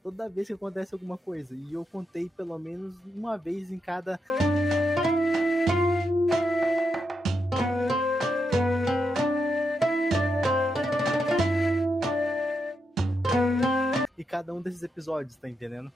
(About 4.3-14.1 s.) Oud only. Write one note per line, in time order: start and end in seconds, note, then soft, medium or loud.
4.40 4.96 D4 loud
4.97 5.03 F4 medium
5.04 5.69 E4 loud
5.69 6.32 F4 loud
6.32 6.99 E4 medium
7.52 7.58 C4 medium
7.59 7.91 B3 medium
7.90 8.22 C4 medium
8.22 8.54 D4 medium
8.54 8.82 B3 medium
8.87 9.18 C4 medium
9.19 9.81 D4 medium
9.82 10.13 E4 loud
10.15 10.45 D4 medium
10.45 10.75 C4 medium
10.76 10.82 D4 medium
10.84 10.91 D4 medium
10.92 10.98 D4 medium
10.99 11.06 D4 medium
11.07 11.12 D4 medium
11.13 11.19 D4 medium
11.20 11.27 D4 medium
11.28 11.35 D4 medium
11.28 11.38 F4 medium
11.39 12.04 E4 loud
12.04 12.70 D4 medium
13.25 13.30 C4 medium
13.32 13.63 B3 loud
13.63 13.94 C4 medium
13.96 14.05 D4 loud